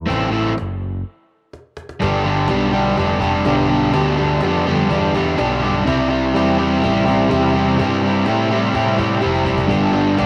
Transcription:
0.06 overdriven electric guitar A2 E3 A3 C4 E4
0.10 picked electric bass A1, cajon bass
0.31 overdriven electric guitar A2 E3 A3 C4 E4
0.58 picked electric bass F#1, cajon slap
0.83 cajon slap
1.53 cajon slap
1.77 cajon slap
1.89 cajon slap
2.00 picked electric bass G1, overdriven electric guitar G2 D3 G3 B3 D4 G4, cajon bass
2.24 overdriven electric guitar G3 B3 D4 G4
2.48 picked electric bass B1, overdriven electric guitar G3 B3 D4 G4, cajon slap
2.73 overdriven electric guitar G2 D3 G3 B3 D4 G4, cajon slap
2.97 picked electric bass F1, overdriven electric guitar G3 B3 D4 G4, cajon bass, cajon slap
3.20 overdriven electric guitar G3 B3 D4 G4, cajon bass
3.45 picked electric bass B1, overdriven electric guitar G2 D3 G3 B3 D4 G4, cajon slap
3.69 overdriven electric guitar G3 B3 D4 G4, cajon slap
3.92 picked electric bass D2, overdriven electric guitar G2 D3 G3 B3 D4 G4, cajon bass
4.17 overdriven electric guitar G3 B3 D4 G4
4.41 picked electric bass F2, overdriven electric guitar G3 B3 D4, cajon slap
4.45 overdriven electric guitar G4
4.67 overdriven electric guitar G2 D3 G3 B3 D4 G4
4.90 picked electric bass E2, overdriven electric guitar G3 B3 D4 G4, cajon bass, cajon slap
5.14 overdriven electric guitar G3 B3 D4 G4, cajon bass
5.37 picked electric bass B1, overdriven electric guitar G2 D3 G3 B3 D4 G4, cajon slap
5.62 overdriven electric guitar G3 B3 D4 G4
5.85 picked electric bass C2, overdriven electric guitar C3 G3 C4 E4 G4, cajon bass
6.09 overdriven electric guitar C4 E4 G4
6.34 picked electric bass E2, overdriven electric guitar G3 C4 E4 G4, cajon slap
6.58 overdriven electric guitar C3 G3 C4 E4 G4
6.82 picked electric bass A1, overdriven electric guitar G3 C4 E4 G4, cajon bass, cajon slap
7.05 overdriven electric guitar C4 E4 G4, cajon bass
7.30 picked electric bass E2, overdriven electric guitar C3 G3 C4 E4 G4, cajon slap
7.53 overdriven electric guitar C4 E4 G4, cajon slap
7.79 picked electric bass G2, overdriven electric guitar C3 G3 C4 E4 G4, cajon bass
8.04 overdriven electric guitar C4 E4 G4
8.26 picked electric bass A2, overdriven electric guitar G3 C4 E4 G4, cajon slap
8.50 overdriven electric guitar C3 G3 C4 E4 G4, cajon slap
8.74 picked electric bass A2, overdriven electric guitar G3 C4 E4 G4, cajon bass, cajon slap
8.98 overdriven electric guitar C4 E4 G4, cajon bass
9.21 overdriven electric guitar C3 G3 C4 E4 G4, cajon slap
9.25 picked electric bass F1
9.34 cajon slap
9.45 overdriven electric guitar C4 E4 G4, cajon bass
9.58 cajon bass
9.67 overdriven electric guitar G2 D3 G3 B3 D4 G4, cajon bass
9.71 picked electric bass G1
9.92 overdriven electric guitar G3 B3 D4 G4
10.17 picked electric bass B1, overdriven electric guitar G3 B3 D4 G4, cajon slap

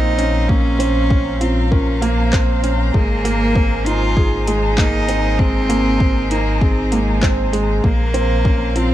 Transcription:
Already playing: sub bass A#1, felt piano A#3 C4 C#4 F4 A#4, cello D#4, string quartet C5 F5 A#5
0.18 felt piano C#4, closed hi-hat
0.49 felt piano A#3, cello C#4, kick
0.79 felt piano C4, closed hi-hat
1.10 felt piano C#4, kick
1.41 cello C4, felt piano F4, closed hi-hat
1.71 cello C#4, felt piano A#4, kick
2.02 felt piano A#3, cello A#3, closed hi-hat
2.33 felt piano C4, kick, clap
2.63 felt piano C#4, closed hi-hat
2.94 sub bass G#1, felt piano G#3, cello A#3, string quartet D#4 G#5, kick
3.25 felt piano A#3, closed hi-hat
3.55 felt piano C4, kick
3.86 felt piano D#4, cello F4, closed hi-hat
4.17 felt piano G#4, kick
4.47 felt piano G#3, closed hi-hat
4.78 felt piano A#3, cello D#4, kick, clap
5.09 felt piano C4, closed hi-hat
5.39 felt piano G#3, cello C4, kick
5.69 felt piano A#3, closed hi-hat
6.00 felt piano C4, kick
6.31 cello A#3, felt piano D#4, closed hi-hat
6.61 cello C4, felt piano G#4, kick
6.92 cello G#3, felt piano A#3, closed hi-hat
7.23 felt piano C4, kick, clap
7.53 felt piano G#3, closed hi-hat
7.83 sub bass A#1, cello A#3, felt piano A#3, string quartet C5 F5, kick
8.14 felt piano C4, closed hi-hat
8.44 felt piano C#4, kick
8.75 cello C4, felt piano F4, closed hi-hat

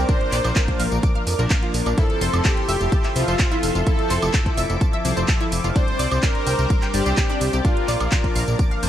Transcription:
Already playing: analog synth pad D5 D6
0.09 analog polysynth F3 A#3 D4 A#4, synth pluck D4, analog synth pad A#4, supersaw synth C5, kick, closed hi-hat, tambourine
0.21 closed hi-hat
0.32 analog synth bass A#1, synth pluck D5, clap, open hi-hat, tambourine
0.44 analog synth bass A#1, analog polysynth F3 A#3 D4 A#4, closed hi-hat, tambourine, high woodblock
0.56 synth pluck A#4, kick, clap, closed hi-hat, tambourine
0.68 kick, closed hi-hat
0.79 analog synth bass A#1, synth pluck F5, open hi-hat, tambourine
0.92 analog synth bass A#1, closed hi-hat, tambourine
1.03 synth pluck D6, kick, closed hi-hat, tambourine
1.15 synth pluck F5, closed hi-hat
1.27 analog synth bass F2, open hi-hat, tambourine
1.39 analog synth bass A#1, analog polysynth F3 A#3 D4 A#4, synth pluck A#4, closed hi-hat, tambourine
1.50 synth pluck F5, kick, clap, closed hi-hat, tambourine
1.63 synth pluck F4, closed hi-hat
1.74 analog synth bass A#1, open hi-hat, tambourine
1.86 analog synth bass A#1, synth pluck D4, closed hi-hat, tambourine, high woodblock
1.98 analog polysynth F3 C4 E4 A4, synth pluck E4, analog synth pad A4 E5 C6, supersaw synth A4, kick, closed hi-hat, tambourine
2.10 closed hi-hat
2.21 analog synth bass F1, synth pluck C5, open hi-hat, tambourine
2.33 analog synth bass F1, analog polysynth F3 C4 E4 A4, closed hi-hat, tambourine, high woodblock
2.45 supersaw synth G4, synth pluck A4, kick, clap, closed hi-hat, tambourine
2.57 closed hi-hat
2.69 analog synth bass F1, synth pluck E5, open hi-hat, tambourine
2.81 analog synth bass F1, closed hi-hat, tambourine
2.92 synth pluck A5, kick, closed hi-hat, tambourine
3.04 synth pluck E5, clap, closed hi-hat
3.16 analog synth bass C2, analog polysynth F3 C4 E4 C5, supersaw synth F4, open hi-hat, tambourine
3.28 analog synth bass F1, analog polysynth F3 C4 A4 E5, synth pluck C5, closed hi-hat, tambourine
3.39 kick, clap, closed hi-hat, tambourine
3.52 synth pluck E4, closed hi-hat
3.63 analog synth bass F1, open hi-hat, tambourine
3.75 analog synth bass F1, synth pluck F4, closed hi-hat, tambourine
3.87 analog polysynth F3 C4 E4 A4, synth pluck E4, supersaw synth A4, analog synth pad D6, kick, closed hi-hat, tambourine
3.99 closed hi-hat
4.10 analog synth bass F1, synth pluck C5, clap, open hi-hat, tambourine
4.22 analog synth bass F1, analog polysynth F3 C4 E4 A4, closed hi-hat, tambourine, high woodblock
4.33 synth pluck A4, kick, clap, closed hi-hat
4.46 kick, closed hi-hat
4.57 analog synth bass F1, synth pluck E5, open hi-hat, tambourine
4.70 analog synth bass F1, closed hi-hat, tambourine
4.81 synth pluck A5, kick, closed hi-hat, tambourine
4.93 synth pluck E5, closed hi-hat
5.05 analog synth bass C2, analog polysynth F3 C4 E4 C5, open hi-hat, tambourine
5.17 analog synth bass F1, analog polysynth F3 C4 E4 A4, synth pluck C5, closed hi-hat, tambourine
5.28 kick, clap, closed hi-hat, tambourine
5.40 synth pluck E4, closed hi-hat
5.52 analog synth bass F1, open hi-hat, tambourine
5.64 analog synth bass F1, synth pluck F4, closed hi-hat, tambourine
5.75 analog polysynth G3 C4 D4 C5, synth pluck D4, analog synth pad C5 D5 G5, supersaw synth C5, kick, closed hi-hat, tambourine
5.88 closed hi-hat
5.99 analog synth bass C2, synth pluck D5, open hi-hat, tambourine
6.11 analog synth bass C2, analog polysynth G3 C4 D4 C5, closed hi-hat, tambourine, high woodblock
6.23 supersaw synth A#4, synth pluck C5, kick, clap, closed hi-hat, tambourine
6.35 closed hi-hat
6.46 analog synth bass C2, synth pluck G5, open hi-hat, tambourine
6.59 analog synth bass C2, closed hi-hat, tambourine
6.70 synth pluck D6, kick, closed hi-hat, tambourine
6.82 synth pluck G5, clap, closed hi-hat
6.94 analog synth bass G1, analog polysynth G3 C4 D4 D5, supersaw synth G4, open hi-hat, tambourine
7.06 analog synth bass C2, analog polysynth G3 C4 D4 C5, synth pluck D5, closed hi-hat, tambourine
7.17 kick, clap, closed hi-hat, tambourine
7.29 synth pluck D4, closed hi-hat
7.41 analog synth bass C2, open hi-hat, tambourine
7.53 analog synth bass C2, synth pluck G4, closed hi-hat, tambourine
7.65 analog polysynth F3 A#3 D4 A#4, synth pluck D4, supersaw synth F4, analog synth pad A#4 D6, kick, closed hi-hat, tambourine
7.77 closed hi-hat
7.88 analog synth bass A#1, synth pluck D5, clap, open hi-hat, tambourine
8.00 analog synth bass A#1, analog polysynth F3 A#3 D4 A#4, closed hi-hat, tambourine, high woodblock
8.12 synth pluck A#4, kick, clap, closed hi-hat, tambourine
8.24 kick, closed hi-hat
8.35 analog synth bass A#1, synth pluck F5, open hi-hat, tambourine
8.48 analog synth bass A#1, closed hi-hat, tambourine
8.59 synth pluck D6, kick, closed hi-hat, tambourine
8.71 synth pluck F5, closed hi-hat
8.83 analog synth bass F1, analog polysynth F3 A#3 D4 C5, open hi-hat, tambourine

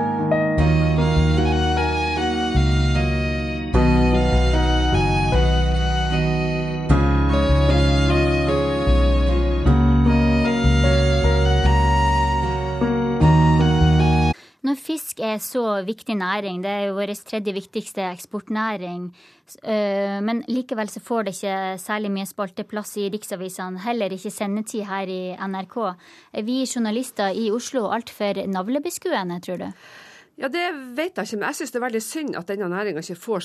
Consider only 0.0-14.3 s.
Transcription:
Already playing: grand piano G#2 D#3 G#3 A#3 G#5, steel-string acoustic guitar G#3 A#3 D#4 G#4, violin A#4
0.18 grand piano D#3
0.31 grand piano D#5
0.57 fingered electric bass D#2, steel-string acoustic guitar D#3 F#3 A#3 D#4 F4, grand piano D#3, tonewheel organ D#3 F#3 A#3 D#4, violin D#5
0.98 grand piano A#3, violin F5
1.17 fingered electric bass D#2
1.36 steel-string acoustic guitar F#3 A#3 D#4 F4, grand piano F#4, violin F#5
1.45 violin G#5
1.52 violin F#5
1.77 grand piano A#4, violin G#5
2.15 steel-string acoustic guitar F#3 A#3 D#4, grand piano F#4, violin F#5
2.55 fingered electric bass C#2, violin F5
2.94 steel-string acoustic guitar F#3 A#3 D#4 F4, violin D#5
3.73 fingered electric bass B1, steel-string acoustic guitar B2 D#3 B3 D#4 F#4, grand piano B2, tonewheel organ B3 F#4, violin D#5
4.13 grand piano F#3, violin F5
4.32 fingered electric bass B1
4.52 steel-string acoustic guitar D#3 B3 D#4 F#4, grand piano D#4, violin F#5
4.92 fingered electric bass F#1, grand piano F#4, violin G#5
5.31 fingered electric bass B1, steel-string acoustic guitar D#3 B3 D#4 F#4, grand piano B4, violin F#5
5.73 violin F#5
6.10 steel-string acoustic guitar D#3 B3 D#4 F#4, violin D#5
6.89 fingered electric bass C#2, steel-string acoustic guitar C#3 F3 G#3 D#4 F4, grand piano C#3, tonewheel organ G#3 C#4 F4
7.30 grand piano G#3, violin C#5
7.49 fingered electric bass C#2
7.68 steel-string acoustic guitar F3 G#3 D#4 F4, grand piano C#4, violin F5
8.08 grand piano F4, violin D#5
8.47 steel-string acoustic guitar F3 G#3 D#4 F4, grand piano G#4, violin C#5
8.87 fingered electric bass B1
9.26 steel-string acoustic guitar F3 G#3 D#4 F4
9.64 fingered electric bass C#2, tonewheel organ C#3 F#3 A#3 F#4, grand piano C#3, steel-string acoustic guitar C#3 F#3 A#3 C#4 F#4
10.06 grand piano A#3, violin D#5
10.44 grand piano A#4, violin F5
10.64 fingered electric bass C#2
10.84 steel-string acoustic guitar F#3 A#3 C#4 F#4, grand piano C#5
11.23 fingered electric bass C#2, grand piano A#4
11.45 violin F#5
11.63 fingered electric bass C#2, steel-string acoustic guitar F#3 A#3 C#4 F#4, violin A#5
12.42 steel-string acoustic guitar F#3 A#3 C#4 F#4
12.81 grand piano A#3
13.20 fingered electric bass D#2, grand piano D#3, tonewheel organ D#3 F#3 A#3 D#4, steel-string acoustic guitar D#3 F#3 A#3 D#4, violin A#5
13.59 grand piano A#3, violin F#5
13.81 fingered electric bass D#2
13.99 grand piano F#4, violin G#5

